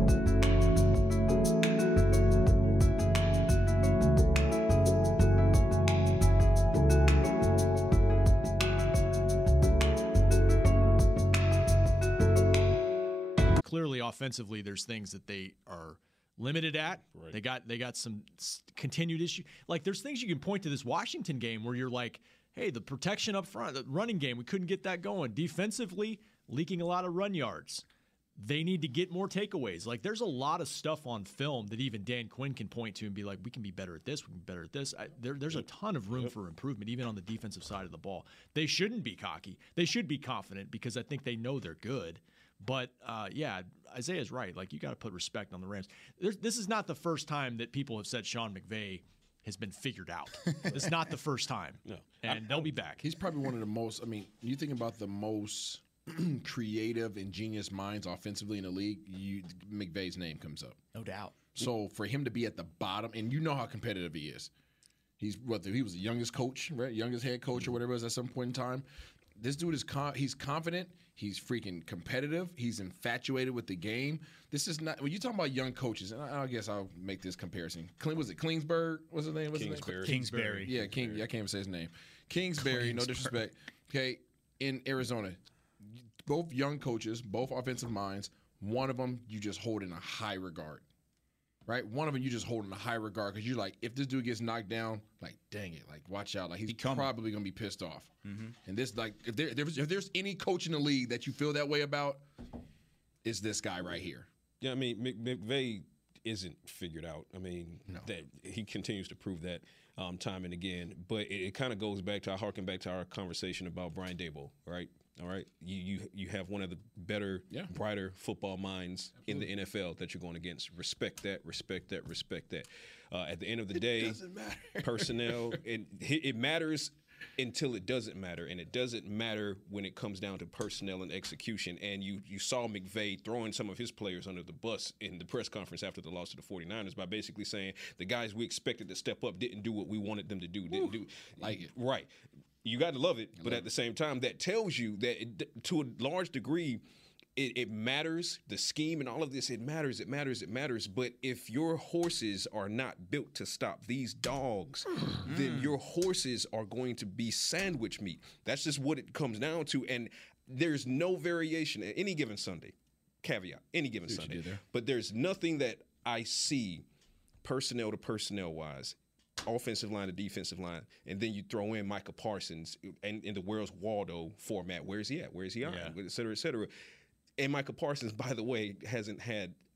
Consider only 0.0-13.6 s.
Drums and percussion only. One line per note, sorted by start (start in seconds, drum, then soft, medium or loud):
0.08 kick loud
0.08 shaker medium
0.27 shaker soft
0.43 finger snap medium
0.43 shaker soft
0.61 shaker soft
0.77 shaker medium
0.94 kick medium
0.94 shaker soft
1.11 shaker soft
1.29 shaker soft
1.45 shaker medium
1.63 finger snap medium
1.63 shaker soft
1.79 shaker soft
1.98 shaker soft
2.13 shaker medium
2.31 shaker soft
2.47 kick loud
2.47 shaker soft
2.81 kick loud
2.81 shaker medium
2.99 shaker soft
3.15 finger snap medium
3.15 shaker soft
3.34 shaker soft
3.49 kick medium
3.49 shaker medium
3.68 shaker soft
3.84 shaker soft
4.02 shaker soft
4.17 kick loud
4.17 shaker medium
4.36 finger snap medium
4.36 shaker soft
4.52 shaker soft
4.70 shaker soft
4.86 shaker medium
5.05 shaker soft
5.20 shaker soft
5.54 kick loud
5.54 shaker medium
5.72 shaker soft
5.88 finger snap medium
5.88 shaker soft
6.06 shaker soft
6.22 shaker medium
6.40 kick medium
6.40 shaker soft
6.56 shaker soft
6.75 shaker soft
6.90 shaker medium
7.08 finger snap medium
7.08 shaker soft
7.25 shaker soft
7.43 shaker soft
7.58 shaker medium
7.77 shaker soft
7.92 kick loud
7.92 shaker soft
8.26 kick loud
8.26 shaker medium
8.45 shaker soft
8.61 finger snap medium
8.61 shaker soft
8.79 shaker soft
8.94 kick medium
8.94 shaker medium
9.13 shaker soft
9.29 shaker soft
9.47 shaker soft
9.63 kick loud
9.63 shaker medium
9.81 finger snap medium
9.81 shaker soft
9.97 shaker soft
10.15 shaker soft
10.32 shaker medium
10.50 shaker soft
10.66 shaker soft
10.99 kick loud
10.99 shaker medium
11.18 shaker soft
11.34 finger snap medium
11.34 shaker soft
11.52 shaker soft
11.68 shaker medium
11.86 kick medium
11.86 shaker soft
12.02 shaker soft
12.20 shaker soft
12.37 shaker medium
12.54 finger snap medium
12.54 shaker soft
13.38 kick loud
13.38 shaker soft
13.56 closed hi-hat soft
13.56 low conga medium
13.56 shaker soft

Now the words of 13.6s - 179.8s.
clearly offensively there's things that they are limited at. They got they got some continued issue. Like there's things you can point to this Washington game where you're like, hey, the protection up front, the running game, we couldn't get that going. Defensively, leaking a lot of run yards. They need to get more takeaways. Like there's a lot of stuff on film that even Dan Quinn can point to and be like, we can be better at this, we can be better at this. I, there, there's a ton of room for improvement, even on the defensive side of the ball. They shouldn't be cocky. They should be confident because I think they know they're good. But uh, yeah, Isaiah's right. Like you got to put respect on the Rams. There's, this is not the first time that people have said Sean McVay has been figured out. it's not the first time. No, and they'll be back. He's probably one of the most. I mean, you think about the most creative and genius minds offensively in the league. You McVay's name comes up, no doubt. So for him to be at the bottom, and you know how competitive he is. He's what he was the youngest coach, right? Youngest head coach or whatever it was at some point in time. This dude is con- he's confident. He's freaking competitive. He's infatuated with the game. This is not when you talking about young coaches. And I, I guess I'll make this comparison. Clean was it Kingsburg? What's his name? What's his name? Kingsbury. Kingsbury. Yeah, King. I can't even say his name. Kingsbury. No disrespect. Okay, in Arizona, both young coaches, both offensive minds. One of them you just hold in a high regard, right? One of them you just hold in a high regard because you're like, if this dude gets knocked down, like, dang it, like, watch out, like he's probably gonna be pissed off. And this, like, if, there, if there's, if there's any coach in the league that you feel that way about, is this guy right here. Yeah, I mean, Mc- McVay isn't figured out. I mean, that he continues to prove that um, time and again. But it, it kind of goes back to I harken back to our conversation about Brian Daboll, right? All right, you you you have one of the better, yeah. brighter football minds in the NFL that you're going against. Respect that, respect that, respect that. Uh, at the end of the day, doesn't matter. personnel it it matters until it doesn't matter and it doesn't matter when it comes down to personnel and execution. And you you saw McVay throwing some of his players under the bus in the press conference after the loss to the 49ers by basically saying the guys we expected to step up didn't do what we wanted them to do didn't do like it. Right. You got to love it but at the same time that tells you that it, to a large degree it, it matters the scheme and all of this it matters it matters it matters but if your horses are not built to stop these dogs then mm. your horses are going to be sandwich meat that's just what it comes down to and there's no variation at any given sunday caveat any given See what you sunday there. but there's nothing that i see personnel to personnel wise offensive line to defensive line, and then you throw in Micah Parsons and in the world's Waldo format. Where's he at? Where's he on? Et cetera, et cetera. And Michael Parsons, by the way, hasn't had